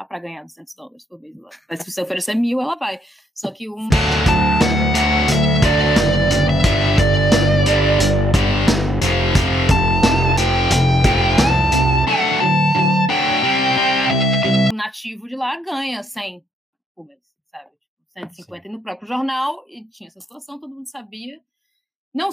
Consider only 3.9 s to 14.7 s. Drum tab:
CC |x---------------|----------------|----------------|----------------|
HH |--x-x-x-x-x-x-x-|x-x-x-x-x-x-x-x-|x-x-x-x-x-x-x-x-|----------------|
SD |-o--o-------o---|----o-------o---|----o-------o---|----------------|
BD |o-o-------o-----|o-o-------o-----|o-o-------o-----|----------------|